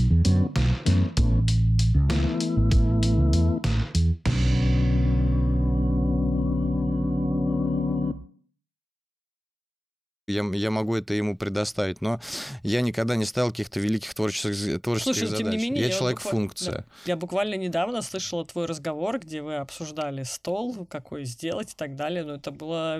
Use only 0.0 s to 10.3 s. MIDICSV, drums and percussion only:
0, 0, Header, 1, 2, 480
1, 0, Start_track
1, 0, Key_signature, 2, "minor"
1, 0, Tempo, 617284
1, 914, Time_signature, 5, 3, 24, 8
1, 7993, End_track
2, 0, Start_track
2, 0, Title_t, "Drums"
2, 193, Note_on_c, 9, 42, 50
2, 271, Note_off_c, 9, 42, 0
2, 432, Note_on_c, 9, 38, 94
2, 432, Note_on_c, 9, 42, 65
2, 510, Note_off_c, 9, 38, 0
2, 510, Note_off_c, 9, 42, 0
2, 672, Note_on_c, 9, 38, 29
2, 672, Note_on_c, 9, 42, 50
2, 749, Note_off_c, 9, 38, 0
2, 749, Note_off_c, 9, 42, 0
2, 909, Note_on_c, 9, 42, 58
2, 911, Note_on_c, 9, 36, 88
2, 987, Note_off_c, 9, 42, 0
2, 989, Note_off_c, 9, 36, 0
2, 1151, Note_on_c, 9, 42, 53
2, 1229, Note_off_c, 9, 42, 0
2, 1394, Note_on_c, 9, 42, 52
2, 1472, Note_off_c, 9, 42, 0
2, 1631, Note_on_c, 9, 38, 85
2, 1631, Note_on_c, 9, 42, 61
2, 1709, Note_off_c, 9, 38, 0
2, 1709, Note_off_c, 9, 42, 0
2, 1870, Note_on_c, 9, 42, 47
2, 1947, Note_off_c, 9, 42, 0
2, 2111, Note_on_c, 9, 36, 89
2, 2112, Note_on_c, 9, 42, 64
2, 2188, Note_off_c, 9, 36, 0
2, 2190, Note_off_c, 9, 42, 0
2, 2354, Note_on_c, 9, 42, 52
2, 2432, Note_off_c, 9, 42, 0
2, 2591, Note_on_c, 9, 42, 50
2, 2669, Note_off_c, 9, 42, 0
2, 2830, Note_on_c, 9, 38, 93
2, 2830, Note_on_c, 9, 42, 64
2, 2908, Note_off_c, 9, 38, 0
2, 2908, Note_off_c, 9, 42, 0
2, 3070, Note_on_c, 9, 42, 52
2, 3147, Note_off_c, 9, 42, 0
2, 3309, Note_on_c, 9, 38, 66
2, 3309, Note_on_c, 9, 43, 74
2, 3309, Note_on_c, 9, 49, 64
2, 3387, Note_off_c, 9, 38, 0
2, 3387, Note_off_c, 9, 43, 0
2, 3387, Note_off_c, 9, 49, 0
2, 7993, End_track
0, 0, End_of_file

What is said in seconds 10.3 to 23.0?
я, я могу это ему предоставить, но я никогда не ставил каких-то великих творческих, творческих Слушай, задач. Тем не менее, я человек-функция. Да. Я буквально недавно слышала твой разговор, где вы обсуждали стол, какой сделать и так далее, но это, было,